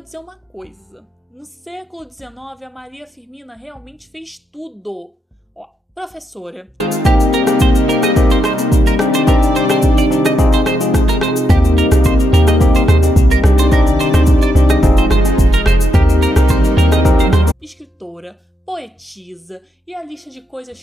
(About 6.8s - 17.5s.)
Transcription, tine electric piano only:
7.05 A#3 C4 D#4 G4
7.47 A#3 C4 D#4 G4
7.88 A#3 C4 D#4 G4
8.16 A#3 C4 D#4 G4
8.58 A#3 C4 D#4 G4
8.99 C4 D4 D#4 G4
9.27 C4 D4 D#4 G4
9.69 C4 D4 D#4 G4
10.10 C4 D4 D#4 G4
10.38 C4 D#4 F4 G#4
10.80 C4 D#4 F4 G#4
11.49 A#3 C4 D#4 G4
11.91 A#3 C4 D#4 G4
12.33 A#3 C4 D#4 G4
12.60 A#3 C4 D#4 G4
13.03 A#3 C4 D#4 G4
13.44 C4 D4 D#4 G4
13.72 C4 D4 D#4 G4
14.14 C4 D4 D#4 G4
14.55 C4 D4 D#4 G4
14.83 C4 D#4 F4 G#4
15.25 C4 D#4 F4 G#4
15.94 C4 D#4 G4 A#4
16.36 C4 D#4 G4 A#4
16.77 C4 D#4 G4 A#4
17.05 C4 D#4 G4 A#4
17.47 C4 D#4 G4 A#4

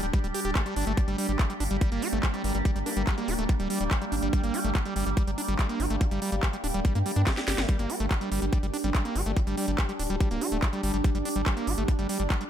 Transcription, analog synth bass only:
0.03 D1
0.24 D1
0.45 D1
0.76 G1
0.87 G1
1.08 G1
1.29 G1
1.60 G1
1.71 G1
1.92 G1
2.13 G1
2.44 G1
2.55 G1
2.76 G1
2.97 G1
3.28 D1
3.39 D1
3.60 D1
3.81 D1
4.12 G1
4.23 G1
4.44 G1
4.65 G1
4.96 G1
5.06 G1
5.27 G1
5.48 G1
5.80 G1
5.90 G1
6.11 G1
6.32 G1
6.64 D1
6.74 D1
6.95 G2
7.16 G2
7.48 G1
7.58 G1
7.79 G1
8.00 G1
8.32 G1
8.42 G1
8.63 G1
8.84 G1
9.16 G1
9.26 G1
9.47 G1
9.68 G1
9.99 D1
10.10 D1
10.31 D1
10.52 D1
10.83 G1
10.94 G1
11.15 G1
11.36 G1
11.67 G1
11.78 G1
11.99 G1
12.20 G1

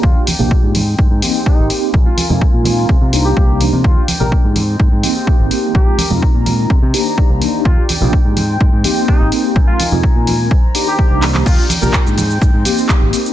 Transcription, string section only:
Already playing: D#3
0.03 D5 G5
0.75 G#3 C4 G5
1.94 F4 A#4 G#5
2.89 C5 A#5
3.84 D#3 D5 G5
4.56 G#3 C4 G5
5.75 D#3 A#4 A#5
6.70 C5 A#5
7.65 D5 G5
8.37 G#3 C4
9.56 D#4 A#4 G#5
10.51 D#3 C5 A#5
11.46 D5 G5
12.18 G#3 C4

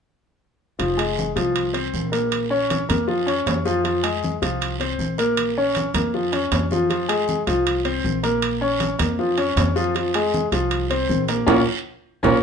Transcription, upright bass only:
0.79 F1
1.36 C2
1.94 A#1
2.89 F2
3.46 F2
4.42 C2
4.99 A#1
5.94 F2
6.52 F2
7.47 C2
8.04 A#1
9.00 F2
9.56 F2
10.52 C2
11.09 A#1
11.47 A#1
12.23 A#1

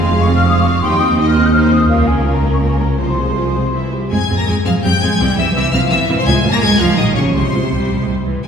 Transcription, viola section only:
Already playing: C4 F4
0.12 G#3 G#4
0.29 C4 F4
0.47 G#3 G#4
0.65 C4 F4
0.83 D#4 G4
1.01 C4 D#4
1.18 D#4 G4
1.36 C4 D#4
1.53 D#4 G4
1.71 C4 D#4
1.89 A#3 F4
2.07 C#4
2.25 A#3 F4
2.43 C#4
2.61 A#3 F4
2.79 C#4
2.99 F3 F4
3.18 G#3 G#4
3.36 F3 F4
3.55 G#3 G#4
3.73 E3 E4
3.92 G3 G4
4.10 C4 G#4
4.29 C4 G#4
4.48 C4 G#4
4.65 C4 G#4
4.84 C4 G#4
5.02 C4 G#4
5.20 C4 E4
5.38 C4 E4
5.56 C4 E4
5.73 C4 E4
5.92 C4 E4
6.09 C4 E4
6.27 G#3 F4
6.44 G#3 F4
6.61 G#3 F4
6.79 G#3 F4
6.98 G3 F4
7.16 G3 F4
7.34 G#3 F4
7.53 G#3 F4
7.71 G3
7.99 G#3
8.08 G3
8.26 E3
8.44 C4 F4

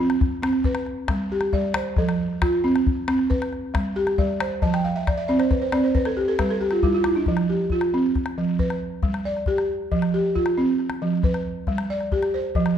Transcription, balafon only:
Already playing: F4
0.00 C4
0.42 C4
0.65 B4
1.10 G3
1.32 G4
1.53 G3 D5
1.76 C5
1.98 F3 A4
2.42 F4
2.64 C4
3.08 C4
3.30 B4
3.74 G3
3.96 G4
4.18 G3 D5
4.41 C5
4.62 F3 A5
4.74 G5
4.84 F5
4.96 E5
5.07 D5
5.17 E5
5.28 C4 D5
5.39 C5
5.51 B4
5.62 C5
5.72 C4 D5
5.84 C5
5.95 B4
6.06 A4
6.17 G4
6.28 A4
6.39 G3 B4
6.50 A4
6.61 G4
6.72 F4
6.83 G3 E4
6.94 F4
7.05 E4
7.16 D4
7.28 F3
7.49 G4
7.72 F4
7.94 C4
8.38 F3
8.59 B4
9.03 G3
9.25 D5
9.47 G4
9.92 F3
10.14 G4
10.35 F4
10.58 C4
11.02 F3
11.24 B4
11.68 G3
11.90 D5
12.12 G4
12.34 C5
12.56 F3

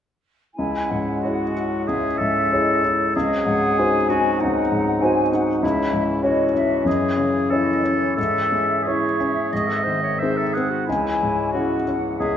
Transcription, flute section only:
0.55 G#5
0.89 F#5
1.87 E5
2.52 D#5
2.83 C#5
3.15 D#5
3.45 F#5
3.77 G#5
4.39 F#5
5.01 G#5
5.31 F#5
5.63 E5
6.24 D#5
6.55 E5
6.86 D#5
7.20 C#5
7.52 D#5
7.83 C#5
8.19 E5
10.88 G#5
11.54 F#5
12.19 E5

